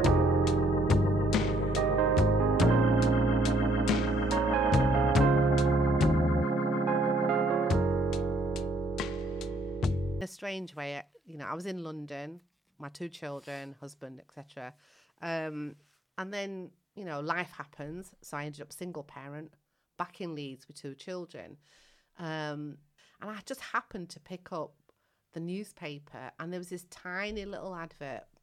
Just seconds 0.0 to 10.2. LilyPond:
<<
  \new Staff \with { instrumentName = "Tine electric piano" } { \time 6/8 \key ges \lydian \tempo 4. = 47 << { <ges' ees''>16 r4. r16 <g' ees''>16 <ees' c''>8 <c' aes'>16~ | <c' aes'>16 r4. r16 <des'' bes''>16 <c'' aes''>8 <aes' f''>16~ | <aes' f''>16 r4. r16 <c'' aes''>8 <aes' f''>16 <f' des''>16~ | <f' des''>16 r2 r8. | } \\ { <f ees' g' aes'>2. | <bes, aes des' ees' bes' c''>2. | <des aes ees' f' c''>2. | <ges ees' aes' bes'>2. | } >> }
  \new Staff \with { instrumentName = "Tonewheel organ" } { \time 6/8 \key ges \lydian ees'2.~ | ees'2. | f'2. | r2. | }
  \new Staff \with { instrumentName = "Tonewheel organ" } { \clef bass \time 6/8 \key ges \lydian << { <ees f aes>2. | <bes c''>2. | <f c'>2. | r2. | } \\ { c2. | des'2.~ | des'2. | r2. | } >> }
  \new Staff \with { instrumentName = "FM bass" } { \clef bass \time 6/8 \key ges \lydian f,,4 g,,4. aes,,8 | bes,,2~ bes,,8 c,8 | des,4 ees,8 r4. | ges,,2 aes,,8 ges,,8 | }
  \new DrumStaff \with { instrumentName = "Drums" } \drummode { \time 6/8 <hh bd>8 hh8 <hh bd>8 <hh sn>8 hh8 <hh bd>8 | <hh bd>8 hh8 hh8 <hh sn>8 hh8 <hh bd>8 | <hh bd>8 hh8 <hh bd>8 r4. | <hh bd>8 hh8 hh8 <hh ss>8 hh8 <hh bd>8 | }
>>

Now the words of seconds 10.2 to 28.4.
a strange way, you know, I was in London my two children, husband, etc. Um, and then you know life happens, so I ended up single parent back in Leeds with two children. Um, and I just happened to pick up the newspaper, and there was this tiny little advert